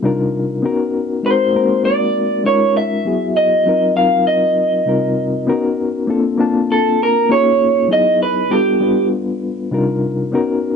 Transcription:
0.03 reed electric piano C3 G3 D4 D#4 F4 A#4
0.62 reed electric piano B3 C#4 D#4 F#4 A#4
1.23 reed electric piano G#3 C4 D#4 F#4 A#4, clean electric guitar C5
1.53 reed electric piano G#3 A#3 D#4 F#4 A#4
1.60 reed electric piano C4
1.85 clean electric guitar D5
2.44 reed electric piano G#3 C#4 D#4 F4 A#4, clean electric guitar C#5
2.77 clean electric guitar E5
3.05 reed electric piano F#3 B3 E4 F#4 G#4
3.37 clean electric guitar D#5
3.66 reed electric piano F#3 C4 D#4 F4 A#4
3.95 reed electric piano F#3 C4 D#4 F4 A#4, clean electric guitar F5
4.27 clean electric guitar D#5
4.86 reed electric piano C3 G3 C4 D#4 F4 A#4
5.47 reed electric piano B3 C#4 D#4 F#4 A#4
6.07 reed electric piano A#3 C4 D4 F4 A4
6.38 reed electric piano A#3 C4 D4 F4 A5
6.72 clean electric guitar A4
7.03 clean electric guitar A#4
7.29 reed electric piano A#3 C#4 D#4 F4 G#4, clean electric guitar C#5
7.88 reed electric piano F#3 B3 D#4 E4 G#4
7.93 clean electric guitar D#5
8.22 clean electric guitar B4
8.50 reed electric piano G3 B3 D4 F4 A4, clean electric guitar G4
8.80 reed electric piano G3 B3 D4 F4 B4
9.71 reed electric piano C3 G3 D4 D#4 F4 A#4
10.32 reed electric piano B3 C#4 D#4 F#4 A#4

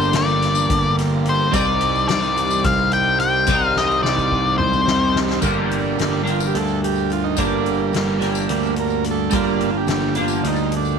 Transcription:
Already playing: picked electric bass G1, clean electric guitar G2 D3 G3 A#3 D4, transistor combo organ G3 A#3 D4 A#4, lead electric guitar C5
0.02 tambourine
0.13 picked electric bass G1, lead electric guitar D5, snare, closed hi-hat, tambourine
0.28 tambourine
0.42 snare, closed hi-hat, tambourine
0.55 tambourine
0.70 picked electric bass G1, kick, closed hi-hat
0.98 snare, closed hi-hat
1.25 lead electric guitar C5, closed hi-hat
1.51 picked electric bass C2, clean electric guitar C3 G3 C4 D#4, transistor combo organ G3 C4, lead electric guitar D5, kick, closed hi-hat, tambourine
1.55 transistor combo organ D#4 C5
1.81 closed hi-hat
1.95 tambourine
2.08 picked electric bass C2, lead electric guitar D5, snare, closed hi-hat, tambourine
2.23 tambourine
2.36 closed hi-hat, tambourine
2.51 tambourine
2.64 picked electric bass C2, lead electric guitar F5, kick, closed hi-hat
2.91 lead electric guitar G5, closed hi-hat
3.19 lead electric guitar G5, closed hi-hat
3.46 picked electric bass C2, clean electric guitar C3 G3 C4, kick, closed hi-hat, tambourine
3.51 clean electric guitar D#4
3.65 lead electric guitar F5
3.76 lead electric guitar D#5, snare
3.91 tambourine
4.03 picked electric bass C2, lead electric guitar D5, snare
4.18 kick, tambourine
4.32 kick
4.58 picked electric bass C2, lead electric guitar C5, mid tom
4.73 mid tom, tambourine
4.87 snare
5.16 snare
5.30 snare
5.41 picked electric bass G1, clean electric guitar G2 D3 G3 A#3 D4, transistor combo organ G3 A#3 D4, kick, crash, tambourine
5.71 closed hi-hat
5.99 picked electric bass G1, snare, closed hi-hat, tambourine
6.23 clean electric guitar G2 D3 G3 A#3 D4, closed hi-hat, tambourine
6.30 transistor combo organ F4
6.40 tambourine
6.47 transistor combo organ G4
6.55 picked electric bass D2, transistor combo organ A4, closed hi-hat
6.68 tambourine
6.84 transistor combo organ G4, closed hi-hat
6.96 tambourine
7.10 transistor combo organ F4, closed hi-hat, tambourine
7.24 transistor combo organ D#4
7.36 picked electric bass G1, clean electric guitar G2 D3 G3 A#3 D4, transistor combo organ G3 A#3 D4, kick, closed hi-hat, tambourine
7.66 closed hi-hat
7.77 transistor combo organ A#3
7.93 picked electric bass G1, snare, closed hi-hat, tambourine
8.19 clean electric guitar G2 D3 G3 A#3 D4, closed hi-hat, tambourine
8.23 snare
8.35 tambourine
8.49 picked electric bass D2, transistor combo organ G3 A#3 D4, closed hi-hat
8.63 tambourine
8.76 transistor combo organ A#4, closed hi-hat
8.90 tambourine
9.04 closed hi-hat, tambourine
9.11 transistor combo organ A4
9.30 picked electric bass G1, clean electric guitar G2 D3 G3 A#3, transistor combo organ G3, kick, closed hi-hat, tambourine
9.34 transistor combo organ A#3 D4 F4, clean electric guitar D4
9.60 closed hi-hat
9.77 transistor combo organ G4
9.87 picked electric bass G1, snare, closed hi-hat, tambourine
10.15 clean electric guitar D3 G3 A#3 D4, closed hi-hat, tambourine
10.19 clean electric guitar G2, transistor combo organ F4
10.28 tambourine
10.44 picked electric bass D2, transistor combo organ D#4, closed hi-hat
10.56 tambourine
10.72 closed hi-hat
10.77 transistor combo organ D4
10.85 tambourine

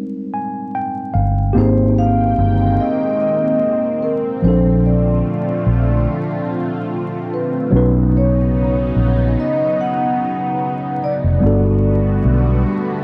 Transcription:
Already playing: tine electric piano G3 G#3 C4 D#4 A#4
0.34 tine electric piano G#5
0.75 tine electric piano G5
1.14 fingered electric bass G1, tine electric piano F5
1.53 fingered electric bass G#1, analog synth pad D#3 G#3 A#3 C4 G5, tine electric piano A#3 C4 G4
1.57 tine electric piano D#4 G#4, vibraphone C5
1.98 vibraphone F5
2.38 fingered electric bass G1
2.80 vibraphone D#5
3.21 vibraphone D#5
4.03 vibraphone A#4
4.42 fingered electric bass A#1, tine electric piano A#2 F3 C4, analog synth pad D3 A3 F4, vibraphone C5
4.47 tine electric piano D4 A4
4.86 vibraphone D5
5.67 fingered electric bass A#1
7.34 vibraphone B4
7.71 fingered electric bass B1, analog synth pad C#3 F#3 B3 D#4, tine electric piano F#3 B3 C#4
7.76 tine electric piano D#4 B4
8.17 vibraphone C#5
8.96 fingered electric bass A#1
9.40 vibraphone D#5
9.81 vibraphone F#5
11.04 vibraphone D5
11.24 fingered electric bass F1
11.40 fingered electric bass G1, analog synth pad D3 G3 A3 B3 F#4, tine electric piano G3 B3 D4
11.45 tine electric piano F#4 A4
12.25 fingered electric bass B1

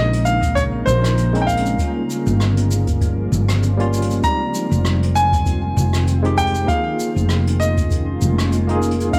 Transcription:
Already playing: fretless electric bass A#1, ambient pad C#3 G#3 A#3 D#4 A#4, tine electric piano G#3 C4 C#4 D#4, grand piano D#5
0.13 closed hi-hat
0.25 grand piano F5, closed hi-hat, shaker
0.42 kick, closed hi-hat, shaker
0.55 grand piano C#5, kick, closed hi-hat, shaker
0.86 fretless electric bass A#1, grand piano C5, shaker
1.04 cross-stick, closed hi-hat, shaker
1.18 closed hi-hat, shaker
1.33 tine electric piano G#3 C4 C#4 D#4, closed hi-hat
1.42 grand piano G5
1.47 grand piano F5, kick, closed hi-hat, shaker
1.57 closed hi-hat
1.65 closed hi-hat, shaker
1.75 ambient pad F3 G3 A#3 F4, tine electric piano G3 A#3, kick, closed hi-hat, shaker
1.80 tine electric piano C#4 F4
2.10 closed hi-hat, shaker
2.26 fretless electric bass G1, shaker
2.40 cross-stick, shaker
2.57 closed hi-hat
2.71 closed hi-hat, shaker
2.87 kick, closed hi-hat, shaker
3.01 kick, closed hi-hat, shaker
3.32 fretless electric bass G1, shaker
3.49 cross-stick, closed hi-hat, shaker
3.63 closed hi-hat, shaker
3.77 tine electric piano G3 A#3 C#4 F4, closed hi-hat
3.93 closed hi-hat, shaker
4.02 closed hi-hat
4.10 closed hi-hat, shaker
4.20 ambient pad D#3, tine electric piano G#3 C4, kick, closed hi-hat, shaker
4.24 tine electric piano G3 D#4, ambient pad C4, grand piano A#5
4.54 closed hi-hat, shaker
4.71 fretless electric bass F1, shaker
4.85 cross-stick, shaker
5.03 closed hi-hat
5.15 grand piano G#5, closed hi-hat, shaker
5.32 kick, closed hi-hat, shaker
5.46 kick, closed hi-hat, shaker
5.77 fretless electric bass F1, shaker
5.93 cross-stick, closed hi-hat, shaker
6.07 closed hi-hat, shaker
6.23 tine electric piano G#3 C4 D#4 G4, closed hi-hat
6.37 grand piano G5, kick, closed hi-hat, shaker
6.46 closed hi-hat
6.54 closed hi-hat, shaker
6.65 tine electric piano A#3 D#4, ambient pad C#4, grand piano F5, kick, closed hi-hat
6.69 ambient pad G#3 A#3 F4, tine electric piano F4 G#4, shaker
6.99 closed hi-hat, shaker
7.16 fretless electric bass F1, shaker
7.29 cross-stick, shaker
7.47 closed hi-hat
7.59 grand piano D#5, closed hi-hat, shaker
7.77 kick, closed hi-hat, shaker
7.91 kick, closed hi-hat, shaker
8.22 fretless electric bass F1, shaker
8.38 cross-stick, closed hi-hat, shaker
8.52 closed hi-hat, shaker
8.67 tine electric piano A#3 D#4 F4 G#4, closed hi-hat
8.82 closed hi-hat, shaker
8.91 closed hi-hat
9.00 closed hi-hat, shaker
9.10 tine electric piano G#3 C4, synth pluck D#4, grand piano F5, kick, closed hi-hat, shaker
9.14 tine electric piano C#4

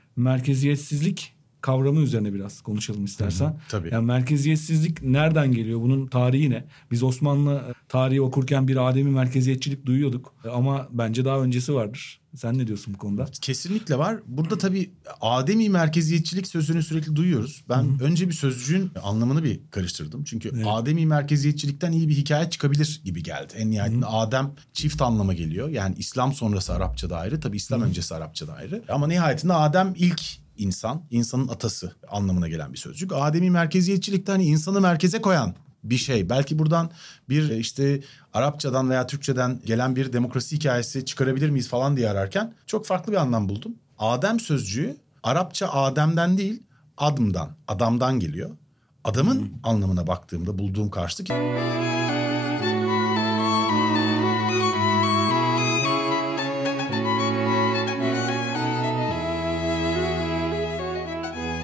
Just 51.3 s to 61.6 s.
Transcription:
Already playing: cello B2, viola D4, violin B4
51.55 viola E4, violin G#4 D5
51.81 violin G#5
52.08 viola D4, violin F#5
52.62 cello A2, violin F#4 A5, viola F#4
52.89 violin B5
53.16 viola E4, violin A4 A5
53.40 violin C#6
53.68 cello A2, viola D#4, violin F#4 B5
53.95 violin A5
54.22 viola F#4, violin B5
54.49 violin D#6
54.62 violin C#6
54.75 cello G#2, viola E4, violin B5
55.03 violin C#6
55.28 cello B2, violin G#4 B5
55.57 violin D#6
55.83 cello C#3, viola E4, violin G#4 C#6
56.11 violin B5
56.37 viola C#4, violin C#5 A5
56.65 violin G#5
56.79 violin G#5
56.91 cello A2, viola C#4, violin F#4 A5
57.05 violin B5
57.19 violin C#6
57.47 violin B5
57.74 violin A5
57.87 violin G#5
58.00 cello A#2, viola C#4, violin F#4 E5
58.14 violin F#5
58.27 violin F#4 G#5
58.54 cello B2, viola D#4, violin A4 F#5
58.83 violin E5
58.98 violin D#5
59.10 cello E2, viola E4, violin G#4 E5
59.66 viola E4
59.95 viola F#4
60.23 viola E4
60.51 viola G#4, violin E5
60.79 viola F#4, violin C#5
60.95 violin D#5
61.07 viola E4, violin E5
61.23 violin F#5
61.34 cello E2, viola B3, violin G#4 G#5

